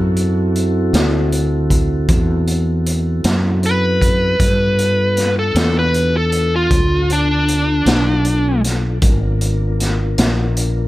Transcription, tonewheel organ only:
0, 0, Header, 1, 2, 480
1, 0, Start_track
1, 0, Tempo, 770218
1, 2744, Time_signature, 12, 3, 24, 8
1, 6779, End_track
2, 0, Start_track
2, 0, Title_t, "Tonewheel organ"
2, 0, Program_c, 0, 16
2, 0, Note_on_c, 0, 60, 57
2, 0, Note_on_c, 0, 64, 54
2, 0, Note_on_c, 0, 66, 60
2, 0, Note_on_c, 0, 69, 53
2, 2719, Note_off_c, 0, 69, 0
2, 2720, Note_off_c, 0, 64, 0
2, 2721, Note_off_c, 0, 60, 0
2, 2721, Note_off_c, 0, 66, 0
2, 2741, Note_on_c, 0, 62, 59
2, 2746, Note_on_c, 0, 69, 60
2, 2749, Note_on_c, 0, 65, 58
2, 2750, Note_on_c, 0, 59, 59
2, 5598, Note_off_c, 0, 62, 0
2, 5600, Note_off_c, 0, 69, 0
2, 5602, Note_off_c, 0, 65, 0
2, 5603, Note_off_c, 0, 59, 0
2, 5634, Note_on_c, 0, 62, 63
2, 5634, Note_on_c, 0, 65, 60
2, 5634, Note_on_c, 0, 70, 63
2, 5637, Note_on_c, 0, 59, 61
2, 6779, Note_off_c, 0, 59, 0
2, 6779, Note_off_c, 0, 62, 0
2, 6779, Note_off_c, 0, 65, 0
2, 6779, Note_off_c, 0, 70, 0
2, 6779, End_track
0, 0, End_of_file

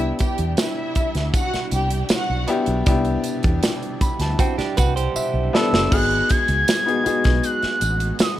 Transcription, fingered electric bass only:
0, 0, Header, 1, 3, 480
1, 0, Start_track
1, 0, Tempo, 761421
1, 1811, Time_signature, 4, 2, 24, 8
1, 5290, End_track
2, 0, Start_track
2, 0, Title_t, "Fingered electric bass"
2, 0, Program_c, 0, 33
2, 0, Note_on_c, 0, 36, 88
2, 69, Note_off_c, 0, 36, 0
2, 245, Note_on_c, 0, 40, 81
2, 338, Note_off_c, 0, 40, 0
2, 726, Note_on_c, 0, 38, 84
2, 819, Note_off_c, 0, 38, 0
2, 1085, Note_on_c, 0, 36, 110
2, 1270, Note_off_c, 0, 36, 0
2, 1448, Note_on_c, 0, 35, 91
2, 1540, Note_off_c, 0, 35, 0
2, 1686, Note_on_c, 0, 35, 101
2, 1779, Note_off_c, 0, 35, 0
2, 1808, Note_on_c, 0, 36, 99
2, 1991, Note_off_c, 0, 36, 0
2, 2170, Note_on_c, 0, 40, 87
2, 2261, Note_off_c, 0, 40, 0
2, 2645, Note_on_c, 0, 38, 86
2, 2738, Note_off_c, 0, 38, 0
2, 3016, Note_on_c, 0, 36, 96
2, 3196, Note_off_c, 0, 36, 0
2, 3365, Note_on_c, 0, 35, 92
2, 3458, Note_off_c, 0, 35, 0
2, 3610, Note_on_c, 0, 30, 85
2, 3701, Note_off_c, 0, 30, 0
2, 3731, Note_on_c, 0, 32, 91
2, 3913, Note_off_c, 0, 32, 0
2, 4089, Note_on_c, 0, 37, 87
2, 4180, Note_off_c, 0, 37, 0
2, 4571, Note_on_c, 0, 35, 96
2, 4661, Note_off_c, 0, 35, 0
2, 4929, Note_on_c, 0, 33, 108
2, 5111, Note_off_c, 0, 33, 0
2, 5290, End_track
3, 0, Start_track
3, 0, Title_t, "Muted fingered electric bass strokes"
3, 605, Note_on_c, 9, 29, 39
3, 668, Note_off_c, 9, 29, 0
3, 972, Note_on_c, 9, 29, 50
3, 1035, Note_off_c, 9, 29, 0
3, 1326, Note_on_c, 9, 29, 46
3, 1389, Note_off_c, 9, 29, 0
3, 2528, Note_on_c, 9, 29, 45
3, 2591, Note_off_c, 9, 29, 0
3, 2890, Note_on_c, 9, 29, 50
3, 2953, Note_off_c, 9, 29, 0
3, 3251, Note_on_c, 9, 29, 40
3, 3314, Note_off_c, 9, 29, 0
3, 4451, Note_on_c, 9, 29, 42
3, 4514, Note_off_c, 9, 29, 0
3, 4811, Note_on_c, 9, 29, 48
3, 4874, Note_off_c, 9, 29, 0
3, 5167, Note_on_c, 9, 29, 47
3, 5230, Note_off_c, 9, 29, 0
3, 5290, End_track
0, 0, End_of_file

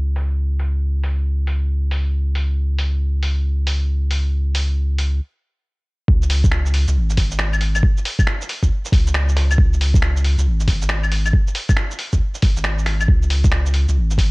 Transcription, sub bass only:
0, 0, Header, 1, 2, 480
1, 0, Start_track
1, 0, Tempo, 437956
1, 901, Time_signature, 4, 2, 24, 8
1, 15674, End_track
2, 0, Start_track
2, 0, Title_t, "Sub bass"
2, 0, Program_c, 0, 38
2, 0, Note_on_c, 0, 37, 82
2, 5701, Note_off_c, 0, 37, 0
2, 6665, Note_on_c, 0, 37, 95
2, 7518, Note_off_c, 0, 37, 0
2, 7538, Note_on_c, 0, 37, 86
2, 7631, Note_on_c, 0, 32, 99
2, 7647, Note_off_c, 0, 37, 0
2, 8575, Note_off_c, 0, 32, 0
2, 9457, Note_on_c, 0, 37, 85
2, 9535, Note_off_c, 0, 37, 0
2, 9784, Note_on_c, 0, 37, 84
2, 10491, Note_off_c, 0, 37, 0
2, 10505, Note_on_c, 0, 37, 96
2, 11358, Note_off_c, 0, 37, 0
2, 11375, Note_on_c, 0, 37, 86
2, 11469, Note_on_c, 0, 32, 98
2, 11485, Note_off_c, 0, 37, 0
2, 12414, Note_off_c, 0, 32, 0
2, 13294, Note_on_c, 0, 37, 86
2, 13374, Note_off_c, 0, 37, 0
2, 13772, Note_on_c, 0, 32, 80
2, 14329, Note_off_c, 0, 32, 0
2, 14341, Note_on_c, 0, 37, 94
2, 15196, Note_off_c, 0, 37, 0
2, 15218, Note_on_c, 0, 37, 86
2, 15308, Note_on_c, 0, 32, 102
2, 15324, Note_off_c, 0, 37, 0
2, 15674, Note_off_c, 0, 32, 0
2, 15674, End_track
0, 0, End_of_file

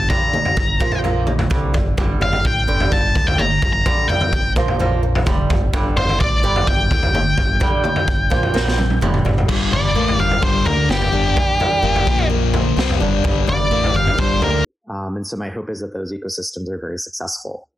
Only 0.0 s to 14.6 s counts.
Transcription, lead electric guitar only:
0, 0, Header, 1, 2, 480
1, 0, Start_track
1, 0, Key_signature, -2, "minor"
1, 0, Tempo, 469484
1, 102, Time_signature, 4, 2, 24, 8
1, 14975, End_track
2, 0, Start_track
2, 0, Title_t, "Lead electric guitar"
2, 0, Program_c, 0, 29
2, 101, Note_on_c, 0, 82, 88
2, 1019, Note_off_c, 0, 82, 0
2, 2273, Note_on_c, 0, 77, 69
2, 2513, Note_off_c, 0, 77, 0
2, 2522, Note_on_c, 0, 79, 81
2, 2991, Note_on_c, 0, 81, 89
2, 3005, Note_off_c, 0, 79, 0
2, 3341, Note_on_c, 0, 79, 80
2, 3355, Note_off_c, 0, 81, 0
2, 3458, Note_on_c, 0, 82, 90
2, 3463, Note_off_c, 0, 79, 0
2, 3799, Note_off_c, 0, 82, 0
2, 3812, Note_on_c, 0, 82, 92
2, 4169, Note_on_c, 0, 79, 73
2, 4186, Note_off_c, 0, 82, 0
2, 4620, Note_off_c, 0, 79, 0
2, 6105, Note_on_c, 0, 72, 83
2, 6337, Note_off_c, 0, 72, 0
2, 6341, Note_on_c, 0, 74, 85
2, 6826, Note_on_c, 0, 79, 93
2, 6835, Note_off_c, 0, 74, 0
2, 9182, Note_off_c, 0, 79, 0
2, 9951, Note_on_c, 0, 74, 98
2, 10412, Note_off_c, 0, 74, 0
2, 10428, Note_on_c, 0, 77, 80
2, 10657, Note_off_c, 0, 77, 0
2, 10659, Note_on_c, 0, 72, 86
2, 10893, Note_off_c, 0, 72, 0
2, 10893, Note_on_c, 0, 70, 80
2, 11130, Note_off_c, 0, 70, 0
2, 11148, Note_on_c, 0, 67, 85
2, 12543, Note_off_c, 0, 67, 0
2, 13795, Note_on_c, 0, 74, 96
2, 14253, Note_off_c, 0, 74, 0
2, 14273, Note_on_c, 0, 77, 88
2, 14499, Note_off_c, 0, 77, 0
2, 14512, Note_on_c, 0, 72, 91
2, 14738, Note_off_c, 0, 72, 0
2, 14759, Note_on_c, 0, 70, 84
2, 14975, Note_off_c, 0, 70, 0
2, 14975, End_track
0, 0, End_of_file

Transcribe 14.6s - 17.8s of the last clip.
Um, and so my hope is that those ecosystems are very successful.